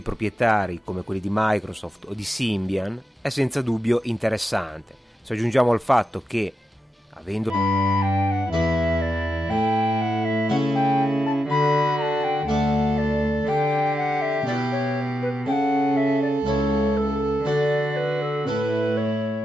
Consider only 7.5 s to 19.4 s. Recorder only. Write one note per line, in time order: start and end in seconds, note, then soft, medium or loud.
7.51 8.04 B5 medium
8.02 8.27 G5 medium
8.27 8.51 F#5 medium
8.27 8.32 G5 medium
8.51 9.03 E5 medium
9.01 9.51 D5 medium
9.50 10.02 G5 medium
10.01 10.26 F#5 medium
10.24 10.49 E5 medium
10.50 10.56 F#5 medium
10.75 11.03 G5 medium
11.26 11.32 A5 medium
11.50 11.98 B5 medium
11.98 12.25 A5 medium
11.98 12.03 A#5 medium
12.24 12.49 G5 medium
12.47 12.99 F#5 medium
12.98 13.49 D5 medium
13.48 13.96 G5 medium
13.97 14.23 F#5 medium
14.21 14.46 E5 medium
14.47 14.53 D5 medium
14.72 15.00 C#5 medium
15.22 15.28 B4 medium
15.48 15.53 G5 medium
15.52 15.98 F#5 medium
15.96 16.21 E5 medium
16.22 16.28 D5 medium
16.47 16.98 C#5 medium
16.97 17.48 A4 medium
17.46 17.98 D5 medium
17.96 18.23 B4 medium
18.21 18.48 A4 soft
18.46 18.98 B4 medium
18.97 19.45 C#5 medium